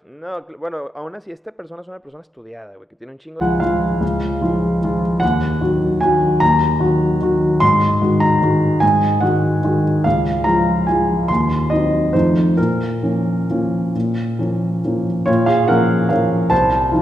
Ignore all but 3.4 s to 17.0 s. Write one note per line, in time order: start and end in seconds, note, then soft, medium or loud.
3.40 4.01 C#2 soft
3.40 3.58 F3 soft
3.40 3.59 G#3 soft
3.40 3.59 F4 soft
3.40 3.61 F#5 medium
3.40 4.05 G#5 medium
3.60 3.97 F3 soft
3.60 3.97 G#3 soft
3.60 3.98 F4 soft
3.60 5.02 F5 medium
4.01 4.40 C#2 soft
4.41 4.79 F3 soft
4.41 4.79 G#3 soft
4.41 4.79 F4 soft
4.84 5.19 F3 soft
4.84 5.19 G#3 soft
4.84 5.19 F4 soft
5.20 5.60 D#2 medium
5.20 6.01 F#5 medium
5.61 5.98 D#3 soft
5.61 5.98 F#3 soft
5.61 5.98 F#4 soft
6.01 6.37 D#3 soft
6.01 6.38 F#3 soft
6.01 6.38 F#4 soft
6.01 6.40 G#5 medium
6.40 6.80 D#2 medium
6.40 7.61 A#5 medium
6.80 7.17 D#3 soft
6.80 7.17 F#3 soft
6.80 7.18 F#4 soft
7.22 7.57 D#3 soft
7.22 7.58 F#3 soft
7.22 7.58 F#4 soft
7.60 8.00 G#2 medium
7.60 8.21 C6 medium
8.02 8.38 D#3 soft
8.02 8.38 G#3 soft
8.02 8.39 F#4 soft
8.20 8.82 A#5 medium
8.42 8.78 D#3 soft
8.42 8.78 G#3 soft
8.42 8.79 F#4 soft
8.80 9.21 G#2 soft
8.80 9.21 G#5 medium
9.21 9.60 D#3 soft
9.21 9.60 G#3 soft
9.21 9.60 F#4 soft
9.21 9.84 F#5 medium
9.64 10.01 D#3 soft
9.64 10.01 G#3 soft
9.64 10.02 F#4 soft
10.04 10.45 C#2 soft
10.04 10.45 F5 medium
10.44 10.84 F3 soft
10.44 10.84 G#3 soft
10.44 10.84 F4 soft
10.44 10.87 A#5 medium
10.87 11.25 F3 soft
10.87 11.26 G#3 soft
10.87 11.26 F4 soft
10.87 11.29 G#5 medium
11.28 11.70 D#2 soft
11.28 11.70 C6 medium
11.70 12.10 F#3 soft
11.70 12.10 C4 soft
11.70 12.11 D#4 soft
11.70 12.13 D#5 medium
12.13 12.56 F2 soft
12.13 12.53 F3 soft
12.13 12.54 A3 soft
12.13 12.54 D#4 soft
12.13 12.57 C5 medium
12.57 13.01 A#2 soft
12.57 15.07 A#4 medium
13.03 13.45 F3 soft
13.03 13.45 A#3 soft
13.03 13.45 C#4 soft
13.50 13.91 F3 soft
13.50 13.91 A#3 soft
13.50 13.92 C#4 soft
13.95 14.38 A#2 soft
14.39 14.80 F3 soft
14.39 14.81 A#3 soft
14.39 14.81 C#4 soft
14.84 15.24 F3 soft
14.84 15.24 A#3 soft
14.84 15.24 C#4 soft
15.26 15.67 A#2 medium
15.26 15.46 F4 medium
15.26 15.47 C#5 medium
15.46 15.67 G#4 medium
15.46 15.68 F5 medium
15.68 16.06 F3 soft
15.68 16.07 A#3 soft
15.68 16.07 C#4 soft
15.68 16.07 A#4 medium
15.68 16.10 F#5 medium
16.09 16.47 F3 soft
16.09 16.48 A#3 soft
16.09 16.48 C#4 soft
16.09 16.48 A#4 soft
16.09 16.50 F5 medium
16.50 16.90 C2 soft
16.50 17.02 C5 medium
16.50 17.02 A5 medium
16.92 17.02 F3 soft
16.92 17.02 D#4 soft
16.92 17.02 F4 soft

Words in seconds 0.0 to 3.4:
No, bueno, aún así, esta persona es una persona estudiada, güey, que tiene un chingo